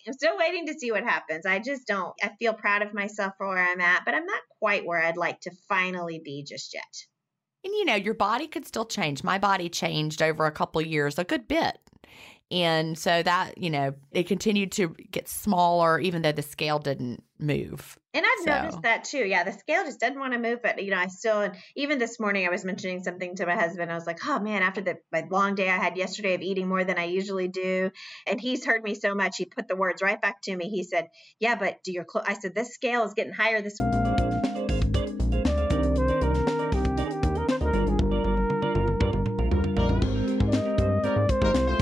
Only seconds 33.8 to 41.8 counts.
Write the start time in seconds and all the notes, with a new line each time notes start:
Already playing: G#3 C4 D4 A#4 F5
33.80 muted clean electric guitar stroke, closed hi-hat
33.92 A#1, muted clean electric guitar stroke, closed hi-hat
34.05 G#4 C5 D5, closed hi-hat
34.18 A#1 G#4 C5 D5, kick, closed hi-hat
34.30 muted clean electric guitar stroke, snare, closed hi-hat
34.43 muted clean electric guitar stroke, snare
34.55 G#4 C5 D5, closed hi-hat
34.68 G#1 G#4 C5 F5, kick, open hi-hat
34.81 muted clean electric guitar stroke, kick, closed hi-hat
34.94 G#4 C5 D5, kick, closed hi-hat
35.06 muted clean electric guitar stroke, closed hi-hat
35.19 A#1, muted clean electric guitar stroke, closed hi-hat
35.32 G#4 C5 F5, closed hi-hat
35.45 D2 D5, muted clean electric guitar stroke, snare
35.57 G#4 C5 F5, closed hi-hat
35.69 C2 D#3 C4 D4 D#4 A#4 D5, kick, closed hi-hat
35.83 muted clean electric guitar stroke, closed hi-hat
35.96 C5, muted clean electric guitar stroke, closed hi-hat
36.08 D#4 A#4 D5, closed hi-hat
36.21 C2 D#4 A#4 D5, closed hi-hat
36.34 muted clean electric guitar stroke, snare, closed hi-hat
36.47 muted clean electric guitar stroke, snare
36.59 D#4 A#4 D5, closed hi-hat
36.72 C2 D#4 G4 A#4 D#5, kick, snare, open hi-hat
36.85 muted clean electric guitar stroke, kick, closed hi-hat
36.97 D#4 A#4 D5, closed hi-hat
37.06 G#4
37.10 G4, muted clean electric guitar stroke, closed hi-hat
37.23 D#2, muted clean electric guitar stroke, kick, closed hi-hat
37.35 D#4 A#4 D#5, closed hi-hat
37.48 C5, muted clean electric guitar stroke, snare
37.61 D2 D#4 A#4 D#5, closed hi-hat
37.73 G1 G3 D4 F4 G#4 A#4 D5, closed hi-hat
37.82 A#4
37.86 G#1 G#4, muted clean electric guitar stroke, closed hi-hat
37.99 G1 A#4, muted clean electric guitar stroke, kick, high tom
38.11 F4 A#4 D5, high tom
38.24 G1 F4 A#4 D5, high tom
38.37 muted clean electric guitar stroke, high tom
38.49 muted clean electric guitar stroke, mid tom
38.62 F4 A#4 D5, mid tom
38.75 G1 F4 A#4 F5, mid tom
38.88 muted clean electric guitar stroke, mid tom
39.00 G2 F4 A#4 D5, kick, mid tom
39.13 G1, muted clean electric guitar stroke, mid tom
39.26 muted clean electric guitar stroke, mid tom
39.38 A#1 F4 A#4 F5, mid tom
39.51 D2 G3 A#3 D4 F4 A#4, muted clean electric guitar stroke, floor tom
39.64 F4 A#4 F5, floor tom
39.76 A#1 G3 A#3 D#4 F4 A#4 D5, floor tom
39.89 A1, muted clean electric guitar stroke, floor tom
40.01 G#1 G#3 C4 G4 A#4, muted clean electric guitar stroke, kick, crash
40.15 C4 G4 A#4
40.27 C4 G4 A#4, closed hi-hat
40.40 G#2, muted clean electric guitar stroke, kick
40.48 D5
40.52 D#5, snare, closed hi-hat
40.65 C4 G4 A#4
40.78 G2 C4 G4 C5, kick, closed hi-hat
40.91 muted clean electric guitar stroke
41.04 G#2 G3 A#3 C4 D#4 G4 A#4 D5, closed hi-hat
41.16 G#2, muted clean electric guitar stroke
41.29 C5, muted clean electric guitar stroke, kick, closed hi-hat
41.42 G#1 G3 A#3 C4 D#4 G4 A#4 C5, kick
41.54 C2, snare, closed hi-hat
41.67 A3 C4 F4 C5, muted clean electric guitar stroke
41.78 F3